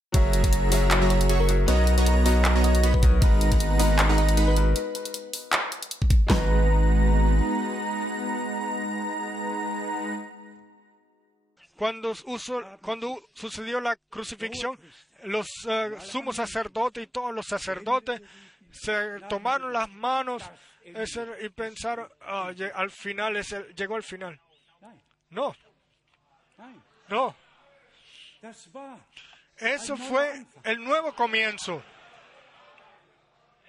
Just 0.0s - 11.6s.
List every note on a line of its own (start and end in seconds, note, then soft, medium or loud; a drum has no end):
0.12 1.66 F#1 medium
0.12 0.69 F#3 loud
0.12 0.41 F#3 loud
0.12 1.67 F#3 medium
0.12 1.67 C#4 medium
0.12 1.67 E4 medium
0.12 0.69 F#4 medium
0.12 0.41 F#4 medium
0.12 0.41 G#4 loud
0.12 0.70 G#4 medium
0.12 1.67 G#4 medium
0.12 1.67 A#4 loud
0.12 0.70 A#4 medium
0.12 0.43 C#5 loud
0.12 0.41 E5 loud
0.12 0.71 E5 loud
0.12 0.41 A#5 loud
0.12 kick loud
0.12 closed hi-hat medium
0.33 closed hi-hat medium
0.44 0.70 F#3 loud
0.44 0.70 F#4 medium
0.44 0.70 G#4 medium
0.44 0.70 E5 medium
0.44 0.70 A#5 loud
0.44 kick medium
0.44 closed hi-hat medium
0.53 closed hi-hat medium
0.70 1.46 F#3 medium
0.70 0.99 F#3 medium
0.70 1.46 F#4 medium
0.70 0.99 F#4 medium
0.70 0.99 G#4 medium
0.70 1.47 G#4 medium
0.70 1.47 A#4 medium
0.70 0.86 C#5 medium
0.70 0.99 E5 medium
0.70 0.99 A#5 loud
0.70 0.99 A#5 medium
0.70 open hi-hat medium
0.74 1.48 E5 loud
0.91 clap loud
0.91 closed hi-hat medium
1.02 1.27 F#3 medium
1.02 1.27 F#4 medium
1.02 1.27 G#4 medium
1.02 1.27 E5 medium
1.02 1.27 A#5 loud
1.10 1.31 C#5 medium
1.10 closed hi-hat medium
1.21 closed hi-hat medium
1.29 1.50 F#3 medium
1.29 1.50 F#4 medium
1.29 1.50 G#4 medium
1.29 1.50 E5 medium
1.29 1.50 C#6 medium
1.29 closed hi-hat medium
1.40 1.61 A#4 medium
1.48 1.66 F#3 medium
1.48 1.66 F#4 medium
1.48 1.66 G#4 medium
1.48 1.66 A#4 medium
1.48 1.66 E5 loud
1.48 closed hi-hat medium
1.66 3.20 B1 medium
1.66 2.22 B3 loud
1.66 1.95 B3 loud
1.66 3.20 B3 medium
1.66 4.73 D#4 loud
1.66 2.23 F#4 medium
1.66 1.95 F#4 medium
1.66 3.20 A#4 medium
1.66 2.24 A#4 medium
1.66 1.95 C#5 loud
1.66 2.24 C#5 medium
1.66 1.97 D#5 loud
1.66 1.95 D#5 loud
1.66 1.95 A#5 loud
1.66 closed hi-hat medium
1.70 2.25 D#5 loud
1.87 closed hi-hat medium
1.98 2.24 B3 loud
1.98 2.24 F#4 medium
1.98 2.24 C#5 medium
1.98 2.24 D#5 medium
1.98 2.24 A#5 loud
1.98 closed hi-hat medium
2.06 closed hi-hat medium
2.24 3.00 B3 loud
2.24 2.53 B3 medium
2.24 3.00 F#4 medium
2.24 2.53 F#4 medium
2.24 3.01 A#4 medium
2.24 2.53 C#5 medium
2.24 3.01 C#5 medium
2.24 2.53 D#5 medium
2.24 2.40 D#5 medium
2.24 2.53 A#5 medium
2.24 open hi-hat medium
2.28 3.02 D#5 loud
2.45 clap loud
2.45 closed hi-hat medium
2.56 2.81 B3 medium
2.56 2.81 F#4 medium
2.56 2.81 C#5 medium
2.56 2.81 D#5 medium
2.56 2.81 A#5 loud
2.64 2.85 D#5 medium
2.64 closed hi-hat medium
2.75 closed hi-hat medium
2.83 3.04 B3 medium
2.83 3.04 F#4 medium
2.83 3.04 C#5 medium
2.83 3.04 D#5 medium
2.83 3.04 B5 medium
2.83 closed hi-hat medium
2.94 3.15 B4 medium
2.94 kick medium
3.02 3.19 B3 medium
3.02 3.20 F#4 medium
3.02 3.20 A#4 medium
3.02 3.20 C#5 medium
3.02 3.20 D#5 loud
3.02 kick loud
3.02 closed hi-hat medium
3.20 4.74 G#1 medium
3.20 3.76 G#3 loud
3.20 4.74 G#3 medium
3.20 3.49 G#3 loud
3.20 4.74 B3 loud
3.20 3.77 D#4 medium
3.20 3.49 D#4 loud
3.20 4.74 F#4 medium
3.20 3.78 F#4 medium
3.20 3.78 A#4 medium
3.20 3.49 B4 loud
3.20 3.79 B4 loud
3.20 3.50 D#5 loud
3.20 3.49 F#5 loud
3.20 4.74 A#5 medium
3.20 3.49 A#5 loud
3.20 kick loud
3.20 closed hi-hat medium
3.41 closed hi-hat medium
3.52 3.78 G#3 loud
3.52 3.78 D#4 medium
3.52 3.78 B4 medium
3.52 3.78 F#5 medium
3.52 3.78 A#5 loud
3.52 kick medium
3.52 closed hi-hat medium
3.60 closed hi-hat medium
3.78 4.54 G#3 medium
3.78 4.07 G#3 medium
3.78 4.54 D#4 medium
3.78 4.07 D#4 medium
3.78 4.54 F#4 medium
3.78 4.55 A#4 medium
3.78 4.07 B4 medium
3.78 4.55 B4 loud
3.78 3.94 D#5 medium
3.78 4.07 F#5 medium
3.78 4.07 A#5 medium
3.78 open hi-hat medium
3.99 clap loud
3.99 closed hi-hat medium
4.09 4.35 G#3 medium
4.09 4.35 D#4 medium
4.09 4.35 B4 medium
4.09 4.35 F#5 medium
4.09 4.35 A#5 loud
4.18 4.39 D#5 medium
4.18 closed hi-hat medium
4.29 closed hi-hat medium
4.37 4.58 G#3 medium
4.37 4.58 D#4 medium
4.37 4.58 B4 medium
4.37 4.58 F#5 medium
4.37 4.58 B5 medium
4.37 closed hi-hat medium
4.48 4.68 B4 medium
4.56 4.73 G#3 medium
4.56 4.73 D#4 medium
4.56 4.74 F#4 medium
4.56 4.74 A#4 medium
4.56 4.74 B4 loud
4.56 closed hi-hat medium
4.76 closed hi-hat medium
4.95 closed hi-hat medium
5.05 closed hi-hat medium
5.14 closed hi-hat medium
5.33 open hi-hat medium
5.53 clap loud
5.53 closed hi-hat medium
5.72 closed hi-hat medium
5.83 closed hi-hat medium
5.91 closed hi-hat medium
6.02 kick medium
6.10 kick loud
6.10 closed hi-hat medium
6.27 7.41 G#1 medium
6.27 10.47 G#3 medium
6.27 10.13 G#3 medium
6.27 10.13 B3 loud
6.27 10.49 D#4 medium
6.27 10.13 D#4 medium
6.27 10.13 F#4 medium
6.27 10.50 F#4 medium
6.27 10.50 B4 medium
6.27 10.13 B4 medium
6.27 10.13 F#5 medium
6.27 10.13 A#5 medium
6.27 10.13 A#5 loud
6.27 kick loud
6.27 snare loud
6.27 clap medium
6.31 10.53 B4 loud
6.31 10.52 A#5 medium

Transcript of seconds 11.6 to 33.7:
cuando, uso- cuando sucedió la crucifixión, los eh, sumos sacerdotes y todos los sacerdotes se tomaron las manos ese- y pensaron, "Ah, al final llegó el final. No, no, eso fue el nuevo comienzo.